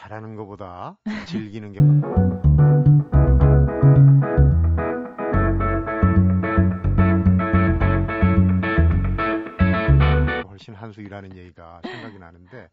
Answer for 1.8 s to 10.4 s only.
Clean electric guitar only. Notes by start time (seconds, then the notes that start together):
1.89 muted clean electric guitar stroke
2.02 B3 F#4 A4 D5
2.17 muted clean electric guitar stroke
2.31 muted clean electric guitar stroke
2.45 muted clean electric guitar stroke
2.58 B3 F#4 A4 D5
2.72 muted clean electric guitar stroke
3.00 muted clean electric guitar stroke
3.12 B3 E4 G#4 D#5
3.26 muted clean electric guitar stroke
3.40 B3 E4 G#4 D#5
3.54 muted clean electric guitar stroke
3.67 B3 E4 G#4 D#5
3.81 B3 E4 G#4 D#5
4.08 muted clean electric guitar stroke
4.22 B3 E4 G#4 D#5
4.36 muted clean electric guitar stroke
4.64 muted clean electric guitar stroke
4.78 B3 E4 G#4 D#5
4.91 muted clean electric guitar stroke
5.05 muted clean electric guitar stroke
5.18 B3 E4 G#4 D#5
5.32 E4 A4 C#5 E5
5.47 muted clean electric guitar stroke
5.60 E4 A4 C#5 E5
5.75 muted clean electric guitar stroke
5.86 E4 A4 C#5 E5
6.02 E4 A4 C#5 E5
6.30 muted clean electric guitar stroke
6.43 E4 A4 C#5 E5
6.57 muted clean electric guitar stroke
6.71 muted clean electric guitar stroke
6.84 muted clean electric guitar stroke
6.98 E4 A4 C#5 E5
7.12 muted clean electric guitar stroke
7.26 muted clean electric guitar stroke
7.39 E4 A4 C#5 E5
7.53 E4 A4 C#5 E5
7.67 muted clean electric guitar stroke
7.80 E4 A4 C#5 E5
7.95 muted clean electric guitar stroke
8.08 E4 A4 C#5 E5
8.21 E4 A4 C#5 E5
8.49 muted clean electric guitar stroke
8.63 E4 A4 C#5 E5
8.77 muted clean electric guitar stroke
8.90 muted clean electric guitar stroke
9.05 muted clean electric guitar stroke
9.18 E4 A4 C#5 E5
9.33 muted clean electric guitar stroke
9.46 muted clean electric guitar stroke
9.59 E4 A4 C#5 E5
9.73 E4 A4 C#5 E5
9.86 muted clean electric guitar stroke
10.00 B3 F#4 A4 D5
10.13 muted clean electric guitar stroke
10.27 B3 F#4 A4 D5